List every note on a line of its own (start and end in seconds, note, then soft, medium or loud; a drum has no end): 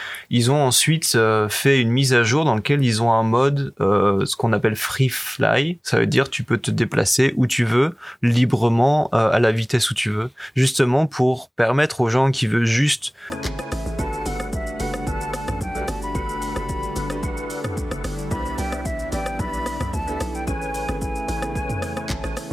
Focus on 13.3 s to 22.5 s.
13.30 13.97 C#3 medium
13.30 13.97 A3 medium
13.30 13.99 A3 medium
13.30 14.01 C#4 medium
13.30 13.95 E4 medium
13.30 14.01 E4 medium
13.30 13.97 G#4 medium
13.30 14.01 G#4 medium
13.30 14.00 B4 medium
13.30 13.43 B4 medium
13.30 14.01 C5 medium
13.30 14.00 C#5 medium
13.30 13.43 C#5 medium
13.30 13.44 G#5 medium
13.30 13.43 A5 medium
13.30 cross-stick loud
13.30 low bongo medium
13.30 shaker medium
13.45 13.58 G#1 loud
13.45 13.70 G#5 medium
13.45 clap loud
13.45 high bongo medium
13.45 shaker medium
13.59 13.70 B4 medium
13.59 13.71 C#5 medium
13.59 13.71 G#5 medium
13.59 cross-stick loud
13.59 low bongo medium
13.59 shaker medium
13.72 13.85 A1 loud
13.72 13.97 E5 medium
13.72 cross-stick loud
13.72 open hi-hat medium
13.72 shaker loud
13.86 13.98 A1 medium
13.86 shaker medium
13.99 14.24 G1 loud
13.99 20.43 D3 medium
13.99 20.43 G3 medium
13.99 14.64 A3 medium
13.99 18.27 A3 medium
13.99 20.43 D4 medium
13.99 14.64 D4 medium
13.99 14.64 F#4 medium
13.99 14.65 G4 medium
13.99 14.49 A4 loud
13.99 14.49 B4 medium
13.99 14.65 B4 medium
13.99 16.13 F#5 medium
13.99 14.49 F#5 loud
13.99 14.28 A5 loud
13.99 kick loud
13.99 shaker medium
14.13 shaker medium
14.26 14.76 G1 loud
14.26 14.53 F#5 medium
14.26 open hi-hat medium
14.26 shaker loud
14.40 cross-stick medium
14.40 shaker medium
14.53 14.82 E5 medium
14.53 kick loud
14.53 shaker medium
14.67 shaker medium
14.80 15.05 F#1 medium
14.80 15.56 A3 medium
14.80 15.56 D4 medium
14.80 15.56 F#4 medium
14.80 15.56 G4 medium
14.80 14.92 A4 medium
14.80 14.93 B4 medium
14.80 15.57 B4 medium
14.80 14.93 F#5 medium
14.80 15.09 F#5 medium
14.80 open hi-hat medium
14.80 shaker loud
14.94 cross-stick loud
14.94 shaker medium
15.07 15.45 G1 loud
15.07 15.44 A4 loud
15.07 15.45 B4 medium
15.07 15.45 F#5 loud
15.07 15.34 A5 loud
15.07 kick loud
15.07 shaker medium
15.21 shaker medium
15.33 15.59 A5 loud
15.33 cross-stick loud
15.33 open hi-hat medium
15.33 shaker medium
15.48 15.60 A1 loud
15.48 15.60 A4 medium
15.48 15.60 B4 medium
15.48 15.60 F#5 medium
15.48 cross-stick loud
15.48 mid tom medium
15.48 shaker medium
15.61 15.86 B1 medium
15.61 15.90 G5 loud
15.61 kick loud
15.61 shaker medium
15.75 16.07 A3 medium
15.75 16.07 D4 medium
15.75 16.08 F#4 medium
15.75 16.08 G4 medium
15.75 15.87 A4 medium
15.75 15.87 B4 medium
15.75 16.08 D5 medium
15.75 15.87 F#5 medium
15.75 shaker medium
15.88 16.13 G1 loud
15.88 16.02 A5 loud
15.88 cross-stick loud
15.88 open hi-hat medium
15.88 shaker loud
16.02 17.61 B5 loud
16.02 shaker medium
16.15 16.53 G1 loud
16.15 16.48 A3 medium
16.15 16.48 D4 medium
16.15 22.52 E4 medium
16.15 16.48 F#4 medium
16.15 16.48 G4 medium
16.15 16.65 A4 loud
16.15 16.65 B4 medium
16.15 16.48 B4 medium
16.15 16.65 F#5 loud
16.15 kick loud
16.15 shaker medium
16.29 shaker medium
16.42 open hi-hat medium
16.42 shaker loud
16.56 16.93 F#1 medium
16.56 16.99 A3 medium
16.56 16.99 D4 medium
16.56 16.99 F#4 medium
16.56 17.00 G4 medium
16.56 17.00 A4 medium
16.56 cross-stick medium
16.56 shaker medium
16.69 kick medium
16.69 shaker medium
16.83 shaker medium
16.96 17.47 G1 medium
16.96 17.09 A4 medium
16.96 17.09 B4 medium
16.96 17.09 F#5 medium
16.96 open hi-hat medium
16.96 shaker loud
17.10 17.96 A3 medium
17.10 17.97 D4 medium
17.10 17.97 F#4 medium
17.10 17.97 G4 medium
17.10 17.97 B4 loud
17.10 cross-stick loud
17.10 shaker medium
17.23 17.61 A4 medium
17.23 17.61 B4 medium
17.23 17.61 F#5 loud
17.23 kick loud
17.23 shaker medium
17.37 shaker medium
17.50 open hi-hat medium
17.50 shaker medium
17.64 17.76 A4 medium
17.64 17.76 B4 medium
17.64 17.76 F#5 medium
17.64 cross-stick loud
17.64 mid tom medium
17.64 shaker medium
17.77 kick loud
17.77 shaker medium
17.91 18.03 F#1 medium
17.91 18.03 A4 medium
17.91 18.03 B4 medium
17.91 18.03 F#5 medium
17.91 cross-stick loud
17.91 shaker medium
18.04 18.29 G1 medium
18.04 cross-stick medium
18.04 open hi-hat medium
18.04 shaker loud
18.18 shaker medium
18.31 18.56 C2 loud
18.31 18.96 B2 medium
18.31 18.97 D4 medium
18.31 18.97 E4 medium
18.31 18.97 G4 medium
18.31 18.81 B4 loud
18.31 18.39 B4 medium
18.31 18.81 D5 medium
18.31 18.81 E5 loud
18.31 18.60 B5 loud
18.31 kick loud
18.31 shaker medium
18.39 19.00 C5 medium
18.45 shaker medium
18.58 19.09 C2 loud
18.58 18.87 G5 loud
18.58 open hi-hat medium
18.58 shaker loud
18.72 cross-stick loud
18.72 shaker medium
18.85 19.12 E5 loud
18.85 kick loud
18.85 shaker medium
18.99 shaker medium
19.12 19.38 A1 medium
19.12 19.88 B3 medium
19.12 19.88 D4 medium
19.12 19.88 E4 medium
19.12 19.89 G4 medium
19.12 19.25 B4 medium
19.12 19.25 D5 medium
19.12 19.89 D5 medium
19.12 19.25 E5 medium
19.12 19.41 G5 loud
19.12 open hi-hat medium
19.12 shaker loud
19.26 cross-stick loud
19.26 shaker medium
19.39 19.78 B1 loud
19.39 19.77 B4 medium
19.39 19.77 D5 medium
19.39 19.77 E5 loud
19.39 19.95 B5 loud
19.39 kick loud
19.39 shaker medium
19.53 shaker medium
19.66 cross-stick medium
19.66 open hi-hat medium
19.66 shaker medium
19.80 19.92 C2 loud
19.80 19.92 B4 medium
19.80 19.92 D5 medium
19.80 19.92 E5 medium
19.80 cross-stick loud
19.80 mid tom medium
19.80 shaker medium
19.93 20.19 D2 medium
19.93 20.37 A5 loud
19.93 kick loud
19.93 shaker medium
20.07 20.40 B3 medium
20.07 20.40 D4 medium
20.07 20.40 E4 medium
20.07 20.40 G4 medium
20.07 20.40 A4 medium
20.07 20.19 B4 medium
20.07 20.19 D5 medium
20.07 20.19 E5 medium
20.07 shaker medium
20.20 20.46 B1 loud
20.20 cross-stick medium
20.20 open hi-hat medium
20.20 shaker loud
20.35 20.47 G5 medium
20.35 shaker medium
20.47 20.86 A1 loud
20.47 22.52 C#3 medium
20.47 22.52 E3 medium
20.47 20.80 A3 medium
20.47 22.52 A3 medium
20.47 20.80 C#4 medium
20.47 20.80 E4 medium
20.47 20.81 G#4 medium
20.47 20.97 B4 loud
20.47 20.81 B4 medium
20.47 20.97 C#5 medium
20.47 20.97 G#5 loud
20.47 20.98 G#5 loud
20.47 kick loud
20.47 shaker medium
20.61 shaker medium
20.74 open hi-hat medium
20.74 shaker loud
20.88 21.26 G#1 medium
20.88 21.31 A3 medium
20.88 21.31 C#4 medium
20.88 21.32 E4 medium
20.88 21.32 G#4 medium
20.88 21.32 B4 medium
20.88 cross-stick loud
20.88 shaker medium
21.01 22.33 G#5 loud
21.01 kick loud
21.01 shaker medium
21.15 shaker medium
21.28 21.79 A1 loud
21.28 21.41 B4 medium
21.28 21.41 C#5 medium
21.28 21.41 G#5 medium
21.28 open hi-hat medium
21.28 shaker loud
21.42 22.29 A3 medium
21.42 21.49 B3 medium
21.42 22.29 E4 medium
21.42 22.29 G#4 medium
21.42 22.30 B4 medium
21.42 cross-stick loud
21.42 shaker medium
21.50 22.32 C#4 medium
21.55 21.93 B4 medium
21.55 21.93 C#5 medium
21.55 21.93 G#5 loud
21.55 kick loud
21.55 shaker medium
21.69 mid tom loud
21.69 shaker medium
21.82 22.08 C#5 medium
21.82 cross-stick loud
21.82 open hi-hat medium
21.82 shaker medium
21.96 22.08 B4 medium
21.96 22.08 C#5 medium
21.96 22.08 G#5 medium
21.96 cross-stick loud
21.96 shaker medium
22.10 22.23 G#1 medium
22.10 22.52 A5 medium
22.10 kick loud
22.10 clap loud
22.10 shaker medium
22.23 22.36 A1 loud
22.23 22.35 B4 medium
22.23 22.35 C#5 medium
22.23 22.36 G#5 medium
22.23 cross-stick loud
22.23 shaker medium
22.37 cross-stick medium
22.37 open hi-hat medium
22.37 shaker loud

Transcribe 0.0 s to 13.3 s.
Ils ont ensuite euh, fait une mise à jour dans lequel ils ont un mode euh, ce qu'on appelle free fly, ça veut dire tu peux te déplacer où tu veux librement euh, à la vitesse où tu veux, justement pour permettre aux gens qui veulent juste